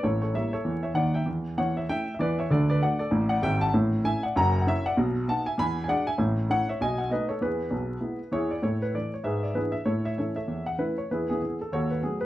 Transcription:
X:1
M:4/4
L:1/16
Q:"Swing" 1/4=196
K:D
V:1 name="Grand piano"
[Ac]2 [Ac]2 [ce]2 [Ac]4 [ce]2 [df]2 [eg]2 | z4 [cf]2 [ce]2 [eg]3 e [Bd]2 [ce]2 | [Ad]2 [Bd]2 [df]2 [Ad]4 [df]2 [eg]2 [fa]2 | [K:A] z4 [eg]2 [df]2 [f_b]3 f [ce]2 [df]2 |
z4 [fa]2 [eg]2 [gb]3 g [df]2 [eg]2 | z4 [cf]2 [ce]2 [^dg]2 [df]2 [Bd]2 [Ac]2 | [GB]12 [EGc]2 d2 | [EAc]2 B2 d2 c2 [GBe]2 d2 [EGB]2 e2 |
[EAc]2 e2 [EAc]2 [Ace]4 f2 [EB]2 c2 | [EGB]2 [B,EG]4 A2 [FAc]2 B2 G2 B2 |]
V:2 name="Grand piano" clef=bass
[A,,,A,,]4 [G,_B,E]4 [E,,E,]4 [_E,,_E,]4 | [E,,E,]4 [E,,E,]4 [A,CE]4 [E,,E,]4 | [D,,D,]4 [A,DF]4 [A,,,A,,]4 [^G,,,^G,,]4 | [K:A] [A,,,A,,]4 [A,CE]4 [F,,,F,,]4 [CEF]4 |
[B,,,B,,]4 [B,^DF]4 [E,,E,]4 [G,=DF]4 | [A,,,A,,]4 [A,CE]4 [B,,,B,,]4 [A,B,^D]4 | [E,,E,]4 [B,,,B,,]4 [G,B,E]4 [E,,E,]4 | A,,4 [E,A,E]4 G,,4 [E,B,D]4 |
A,,4 [E,A,C]4 E,,4 [E,A,C]4 | E,,4 [E,B,]4 ^D,,4 [F,A,B,]4 |]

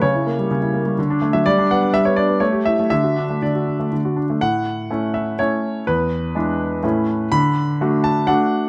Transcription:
X:1
M:3/4
L:1/16
Q:1/4=124
K:D
V:1 name="Grand piano"
c8- c3 e | d2 f2 e c d2 c2 e2 | e4 d6 z2 | [K:A] f6 e2 c4 |
B8- B2 z2 | b6 a2 f4 |]
V:2 name="Grand piano"
C, E ^A, G, C, E A, G, D, D =A, F, | G, D B, D G, B, D B, A, G E A, | D, F D A, D, F D A, D, F D A, | [K:A] A,,4 [A,CE]4 [A,CE]4 |
E,,4 [G,DE]4 [A,,A,CE]4 | D,4 [A,DF]4 [A,DF]4 |]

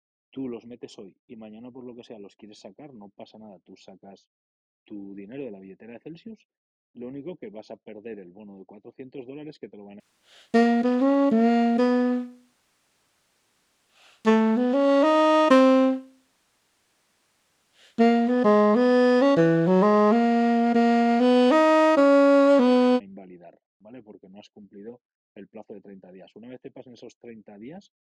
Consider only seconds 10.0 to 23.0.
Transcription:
X:1
M:4/4
L:1/8
Q:"Swing" 1/4=129
K:B
V:1 name="Tenor saxophone"
z2 A, B, C A,2 B,- | B, z6 z | z2 =A, B, C D2 ^B,- | ^B, z6 z |
z2 A, B, G, B,2 C | E, F, G, A,3 A,2 | B, D2 C3 B,2 |]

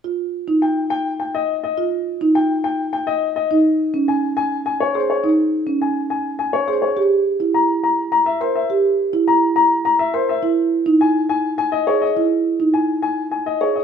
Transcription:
X:1
M:3/4
L:1/16
Q:1/4=104
K:Ebmix
V:1 name="Grand piano"
z4 g z g z g e z e | z4 g z g z g e z e | z4 a z a z a d c d | z4 a z a z a d c d |
z4 b z b z b =e c e | z4 b z b z b =e c e | z4 ^g z g z g e ^c e | z4 ^g z g z g e ^c e |]
V:2 name="Marimba"
F z2 E z8 | F z2 E z8 | E z2 D z6 A z | E z2 D z6 A z |
G z2 =E z6 B z | G z2 =E z6 B z | =E z2 _E z6 ^G z | =E z2 _E z6 ^G z |]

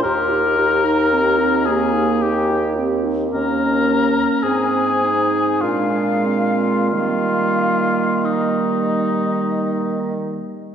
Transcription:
X:1
M:3/4
L:1/16
Q:1/4=52
K:Eb
V:1 name="Flute"
b6 a2 g2 z2 | b4 a4 f4 | f4 e6 z2 |]
V:2 name="Oboe"
B6 A2 G2 z2 | B4 A4 F4 | F4 E6 z2 |]
V:3 name="French horn"
G E G E G E G E G E G E | _D4 C4 A,4 | G,4 G,6- G, z |]
V:4 name="Clarinet"
G2 E2 C2 B,2 E2 C2 | B,4 C2 E2 D2 C2 | B,8- B,2 z2 |]
V:5 name="Bassoon" clef=bass
E,,12 | E,,4 A,,4 B,,4 | E,8- E,2 z2 |]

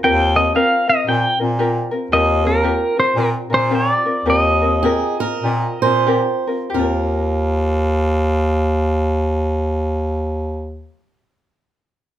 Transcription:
X:1
M:4/4
L:1/8
Q:"Swing" 1/4=98
K:Eb
V:1 name="Pedal steel guitar"
g e f e g z3 | e B2 c B c d2 | e6 z2 | z8 |
z8 |]
V:2 name="Steel-string acoustic guitar"
z8 | z8 | z2 A B2 c3 | B8- |
B8 |]
V:3 name="Ukulele"
[CFGB] [CFB] [CFGB] [CFB] [CFGB] [CFB] [CFGB] [CFB] | [CFGB] [CFB] [CFGB] [CFB] [CFGB] [CFB] [CFGB] [CFB] | [CFGB] [CFB] [CFGB] [CFB] [CFGB] [CFB] [CFGB] [CFB] | [CFGB]8- |
[CFGB]8 |]
V:4 name="Bass clarinet" clef=bass
E,,3 z B,, B,,3 | E,,4 B,, B,,3 | E,,4 B,, B,,2 z | E,,8- |
E,,8 |]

